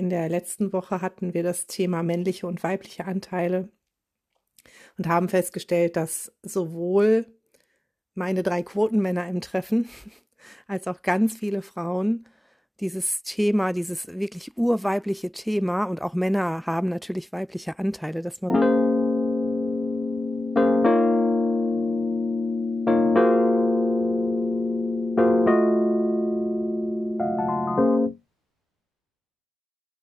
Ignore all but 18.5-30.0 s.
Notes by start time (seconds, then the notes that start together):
18.54 A#3 C#4 G#4 A#4
18.62 C5
20.56 A#3 C#4 G#4 C5
20.85 A#3 D#4 F4 C#5
22.87 A#3 D#4 F4 C#5
23.16 A#3 F4 F#4 G#4 C5
25.17 A#3 F4 F#4 G#4 C5
25.46 A3 F4 F#4 D#5
27.20 D#5 F5 F#5
27.39 F#5 A5
27.49 A5 C6
27.67 C6 D#6
27.78 A#3 C#4 G#4 C5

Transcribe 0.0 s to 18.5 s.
In der letzten Woche hatten wir das Thema männliche und weibliche Anteile und haben festgestellt, dass sowohl meine drei Quotenmänner im Treffen als auch ganz viele Frauen dieses Thema, dieses wirklich urweibliche Thema und auch Männer haben natürlich weibliche Anteile, das mal